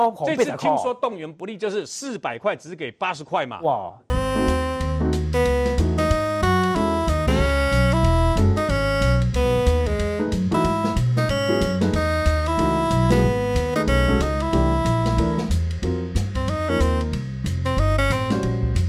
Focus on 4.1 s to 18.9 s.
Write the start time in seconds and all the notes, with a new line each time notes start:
Already playing: C4
4.14 G#1
4.35 A3 C4 D#4 F#4
4.47 D#2, hi-hat pedal, ride
4.80 D#2, ride
5.00 A3 C4 D#4 F#4
5.13 hi-hat pedal, ride
5.33 B3, ride
5.45 C#2, ride
5.65 snare, ride
5.77 E2 E3 A3 D#4 F#4, hi-hat pedal, ride
5.98 D#4, snare, ride
6.10 G#2, ride
6.42 F#2 F#4, hi-hat pedal, ride
6.63 ride
6.74 E2 G#3 C#4 E4 F#4 A4, ride
7.07 D#2 D#4, hi-hat pedal, ride
7.27 G#3 C#4 F#4 A4, kick, crash
7.39 C#2
7.71 B1, hi-hat pedal, ride
7.92 E4, ride
8.03 E1, ride
8.35 F#1 G#3 C#4 F#4 A4, hi-hat pedal, ride
8.57 D#4, ride
8.69 G#1 C#4, ride
9.01 B1, hi-hat pedal, ride
9.22 ride
9.33 C#2 B3, ride
9.44 B1
9.55 G#1
9.66 D#2, hi-hat pedal, ride
9.86 G#3, kick, ride
9.99 E2, ride
10.19 A3 D#4 G#4 B4
10.32 F#2, hi-hat pedal, ride
10.51 E3 A3 D#4 E4 F#4, muted upright bass stroke, ride
10.64 G#2, ride
10.84 snare
10.96 B2, hi-hat pedal, ride
11.17 D#4, snare
11.29 G#2 C#4, ride
11.48 F#3 B3 E4 G#4
11.61 F#2, hi-hat pedal, ride
11.81 A3 D#4 G#4 B4, snare, ride
11.93 E2 D#4, ride
12.25 D#2, hi-hat pedal, ride
12.46 E4, ride
12.58 C#2 E3 A3 D#4 F#4, ride
12.90 B1, hi-hat pedal, ride
13.10 F#3 B3 E4 G#4, snare, ride
13.23 G#1
13.55 D#2, hi-hat pedal, ride
13.75 A3 D#4 G#4 B4, ride
13.87 B1 C#4, ride
14.08 G#3 C#4 F#4 A4, kick
14.20 C#2 D#4, hi-hat pedal, ride
14.40 E4, ride
14.53 C2 E3 A3 D4 G4, ride
14.85 A#1, hi-hat pedal, ride
15.06 snare, ride
15.17 D2 E3 A3 D4 A#4, ride
15.38 snare
15.50 E2, hi-hat pedal, ride
15.71 ride
15.82 F2 F#3 C4 F4 A#4, ride
16.15 G2, snare, hi-hat pedal, ride
16.35 C4, kick, ride
16.48 F2 D#4, ride
16.68 F3 A#3 C#4 D#4 A#4
16.80 D#2 C4, hi-hat pedal, ride
17.01 ride
17.12 C2, ride
17.44 F1, hi-hat pedal, ride
17.66 C4, ride
17.77 G1 D#4, ride
17.98 C#4
18.10 A1 C4, hi-hat pedal, ride
18.30 G3 C#4 F#4 C5, snare, ride
18.43 A#1, ride
18.63 kick
18.75 F2, hi-hat pedal, ride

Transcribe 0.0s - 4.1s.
这次听说动员不力就是四百块只给八十块嘛，哇。